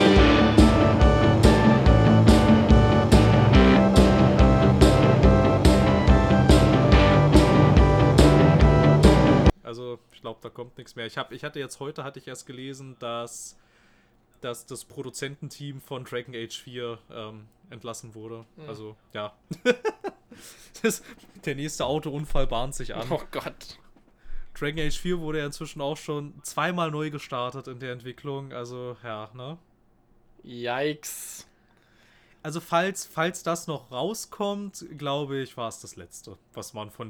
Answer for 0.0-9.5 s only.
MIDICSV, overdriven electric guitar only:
0, 0, Header, 1, 2, 480
1, 0, Start_track
1, 0, Tempo, 422238
1, 208, Time_signature, 4, 2, 24, 8
1, 10797, End_track
2, 0, Start_track
2, 0, Title_t, "Overdriven electric guitar"
2, 0, Program_c, 0, 29
2, 0, Note_on_c, 0, 55, 97
2, 0, Note_on_c, 0, 67, 109
2, 193, Note_off_c, 0, 55, 0
2, 198, Note_off_c, 0, 67, 0
2, 207, Note_on_c, 0, 38, 89
2, 210, Note_on_c, 0, 45, 97
2, 225, Note_on_c, 0, 50, 99
2, 432, Note_off_c, 0, 38, 0
2, 434, Note_off_c, 0, 45, 0
2, 441, Note_off_c, 0, 50, 0
2, 444, Note_on_c, 0, 38, 63
2, 459, Note_on_c, 0, 45, 80
2, 661, Note_off_c, 0, 38, 0
2, 668, Note_off_c, 0, 45, 0
2, 693, Note_on_c, 0, 38, 69
2, 708, Note_on_c, 0, 45, 86
2, 905, Note_off_c, 0, 38, 0
2, 912, Note_off_c, 0, 45, 0
2, 925, Note_on_c, 0, 38, 66
2, 927, Note_on_c, 0, 45, 73
2, 1140, Note_off_c, 0, 38, 0
2, 1141, Note_off_c, 0, 45, 0
2, 1168, Note_on_c, 0, 38, 69
2, 1169, Note_on_c, 0, 45, 78
2, 1382, Note_off_c, 0, 38, 0
2, 1382, Note_off_c, 0, 45, 0
2, 1401, Note_on_c, 0, 38, 61
2, 1408, Note_on_c, 0, 45, 73
2, 1618, Note_off_c, 0, 38, 0
2, 1621, Note_off_c, 0, 45, 0
2, 1642, Note_on_c, 0, 38, 84
2, 1644, Note_on_c, 0, 45, 94
2, 1858, Note_off_c, 0, 38, 0
2, 1859, Note_off_c, 0, 45, 0
2, 1875, Note_on_c, 0, 38, 69
2, 1881, Note_on_c, 0, 45, 79
2, 2094, Note_off_c, 0, 38, 0
2, 2097, Note_off_c, 0, 45, 0
2, 2122, Note_on_c, 0, 38, 70
2, 2126, Note_on_c, 0, 45, 77
2, 2311, Note_off_c, 0, 38, 0
2, 2325, Note_on_c, 0, 38, 65
2, 2329, Note_off_c, 0, 45, 0
2, 2342, Note_on_c, 0, 45, 77
2, 2558, Note_off_c, 0, 38, 0
2, 2567, Note_off_c, 0, 45, 0
2, 2576, Note_on_c, 0, 38, 75
2, 2580, Note_on_c, 0, 45, 82
2, 2804, Note_off_c, 0, 38, 0
2, 2806, Note_off_c, 0, 45, 0
2, 2829, Note_on_c, 0, 38, 74
2, 2829, Note_on_c, 0, 45, 82
2, 3050, Note_off_c, 0, 38, 0
2, 3050, Note_off_c, 0, 45, 0
2, 3066, Note_on_c, 0, 38, 72
2, 3068, Note_on_c, 0, 45, 80
2, 3289, Note_off_c, 0, 38, 0
2, 3290, Note_off_c, 0, 45, 0
2, 3322, Note_on_c, 0, 38, 73
2, 3324, Note_on_c, 0, 45, 72
2, 3532, Note_off_c, 0, 38, 0
2, 3538, Note_off_c, 0, 45, 0
2, 3545, Note_on_c, 0, 38, 74
2, 3551, Note_on_c, 0, 45, 82
2, 3768, Note_off_c, 0, 38, 0
2, 3771, Note_off_c, 0, 45, 0
2, 3783, Note_on_c, 0, 38, 68
2, 3790, Note_on_c, 0, 45, 84
2, 4007, Note_off_c, 0, 38, 0
2, 4011, Note_off_c, 0, 45, 0
2, 4013, Note_on_c, 0, 48, 82
2, 4023, Note_on_c, 0, 55, 99
2, 4025, Note_on_c, 0, 60, 95
2, 4251, Note_off_c, 0, 48, 0
2, 4257, Note_off_c, 0, 55, 0
2, 4257, Note_off_c, 0, 60, 0
2, 4269, Note_on_c, 0, 55, 80
2, 4277, Note_on_c, 0, 48, 75
2, 4490, Note_off_c, 0, 55, 0
2, 4494, Note_off_c, 0, 48, 0
2, 4523, Note_on_c, 0, 48, 81
2, 4527, Note_on_c, 0, 55, 87
2, 4737, Note_off_c, 0, 48, 0
2, 4739, Note_off_c, 0, 55, 0
2, 4768, Note_on_c, 0, 48, 78
2, 4768, Note_on_c, 0, 55, 73
2, 4979, Note_off_c, 0, 48, 0
2, 4980, Note_off_c, 0, 55, 0
2, 5008, Note_on_c, 0, 55, 88
2, 5013, Note_on_c, 0, 48, 81
2, 5220, Note_off_c, 0, 55, 0
2, 5222, Note_off_c, 0, 48, 0
2, 5252, Note_on_c, 0, 55, 70
2, 5253, Note_on_c, 0, 48, 68
2, 5462, Note_off_c, 0, 48, 0
2, 5462, Note_off_c, 0, 55, 0
2, 5475, Note_on_c, 0, 48, 74
2, 5480, Note_on_c, 0, 55, 89
2, 5693, Note_off_c, 0, 48, 0
2, 5696, Note_off_c, 0, 55, 0
2, 5705, Note_on_c, 0, 48, 74
2, 5718, Note_on_c, 0, 55, 71
2, 5929, Note_off_c, 0, 48, 0
2, 5935, Note_off_c, 0, 55, 0
2, 5951, Note_on_c, 0, 48, 75
2, 5951, Note_on_c, 0, 55, 77
2, 6171, Note_off_c, 0, 55, 0
2, 6172, Note_off_c, 0, 48, 0
2, 6187, Note_on_c, 0, 48, 71
2, 6191, Note_on_c, 0, 55, 75
2, 6405, Note_off_c, 0, 48, 0
2, 6408, Note_off_c, 0, 55, 0
2, 6419, Note_on_c, 0, 48, 65
2, 6422, Note_on_c, 0, 55, 87
2, 6646, Note_off_c, 0, 48, 0
2, 6647, Note_off_c, 0, 55, 0
2, 6667, Note_on_c, 0, 48, 67
2, 6676, Note_on_c, 0, 55, 73
2, 6890, Note_off_c, 0, 48, 0
2, 6894, Note_off_c, 0, 55, 0
2, 6922, Note_on_c, 0, 48, 76
2, 6924, Note_on_c, 0, 55, 82
2, 7138, Note_off_c, 0, 48, 0
2, 7139, Note_off_c, 0, 55, 0
2, 7162, Note_on_c, 0, 48, 68
2, 7164, Note_on_c, 0, 55, 73
2, 7378, Note_off_c, 0, 48, 0
2, 7379, Note_off_c, 0, 55, 0
2, 7404, Note_on_c, 0, 48, 81
2, 7404, Note_on_c, 0, 55, 81
2, 7619, Note_off_c, 0, 48, 0
2, 7620, Note_off_c, 0, 55, 0
2, 7647, Note_on_c, 0, 48, 75
2, 7648, Note_on_c, 0, 55, 84
2, 7857, Note_off_c, 0, 48, 0
2, 7861, Note_on_c, 0, 43, 91
2, 7862, Note_off_c, 0, 55, 0
2, 7877, Note_on_c, 0, 50, 94
2, 7883, Note_on_c, 0, 55, 91
2, 8098, Note_off_c, 0, 43, 0
2, 8101, Note_off_c, 0, 50, 0
2, 8109, Note_off_c, 0, 55, 0
2, 8115, Note_on_c, 0, 50, 79
2, 8116, Note_on_c, 0, 43, 77
2, 8318, Note_off_c, 0, 43, 0
2, 8323, Note_off_c, 0, 50, 0
2, 8331, Note_on_c, 0, 43, 76
2, 8337, Note_on_c, 0, 50, 86
2, 8564, Note_off_c, 0, 43, 0
2, 8567, Note_off_c, 0, 50, 0
2, 8583, Note_on_c, 0, 43, 72
2, 8589, Note_on_c, 0, 50, 72
2, 8810, Note_off_c, 0, 43, 0
2, 8814, Note_off_c, 0, 50, 0
2, 8832, Note_on_c, 0, 43, 70
2, 8842, Note_on_c, 0, 50, 82
2, 9055, Note_off_c, 0, 43, 0
2, 9060, Note_off_c, 0, 50, 0
2, 9092, Note_on_c, 0, 43, 69
2, 9099, Note_on_c, 0, 50, 78
2, 9306, Note_off_c, 0, 43, 0
2, 9309, Note_off_c, 0, 50, 0
2, 9331, Note_on_c, 0, 43, 77
2, 9333, Note_on_c, 0, 50, 79
2, 9535, Note_off_c, 0, 43, 0
2, 9546, Note_off_c, 0, 50, 0
2, 9549, Note_on_c, 0, 43, 78
2, 9564, Note_on_c, 0, 50, 78
2, 9769, Note_off_c, 0, 50, 0
2, 9772, Note_off_c, 0, 43, 0
2, 9783, Note_on_c, 0, 50, 85
2, 9785, Note_on_c, 0, 43, 76
2, 10012, Note_off_c, 0, 50, 0
2, 10013, Note_off_c, 0, 43, 0
2, 10049, Note_on_c, 0, 43, 70
2, 10057, Note_on_c, 0, 50, 80
2, 10265, Note_off_c, 0, 43, 0
2, 10270, Note_off_c, 0, 50, 0
2, 10294, Note_on_c, 0, 43, 77
2, 10305, Note_on_c, 0, 50, 86
2, 10508, Note_off_c, 0, 43, 0
2, 10514, Note_off_c, 0, 50, 0
2, 10537, Note_on_c, 0, 43, 58
2, 10542, Note_on_c, 0, 50, 81
2, 10750, Note_off_c, 0, 43, 0
2, 10752, Note_off_c, 0, 50, 0
2, 10797, End_track
0, 0, End_of_file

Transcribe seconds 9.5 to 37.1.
Also ich glaube, da kommt nichts mehr. Ich, hab, ich hatte jetzt heute, hatte ich erst gelesen, dass, dass das Produzententeam von Dragon Age 4 ähm, entlassen wurde. Mhm. Also ja. das, der nächste Autounfall bahnt sich an. Oh Gott. Dragon Age 4 wurde ja inzwischen auch schon zweimal neu gestartet in der Entwicklung. Also ja, ne? Yikes. Also falls, falls das noch rauskommt, glaube ich, war es das letzte, was man von